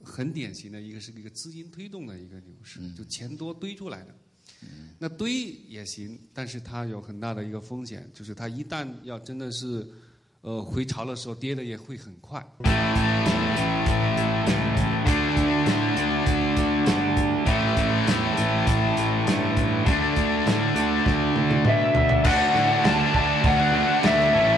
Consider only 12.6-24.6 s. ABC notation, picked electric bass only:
X:1
M:4/4
L:1/8
Q:1/4=100
K:D
V:1 name="Picked electric bass" clef=bass
A,,, A,,, E,, A,,, A,,, A,,, C,,2 | D,, D,, A,, D,, D,, D,, G,,,2 | A,,, A,,, E,, A,,, A,,, A,,, G,,2 | D,, D,, A,, D,, D,, D,, B,,2 |
D,, A,, D,, D,, D,,2 D,, A,,, |]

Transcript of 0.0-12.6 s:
很典型的一个是一个资金推动的一个牛市，就钱多堆出来的。那堆也行，但是它有很大的一个风险，就是它一旦要真的是呃回潮的时候，跌的也会很快。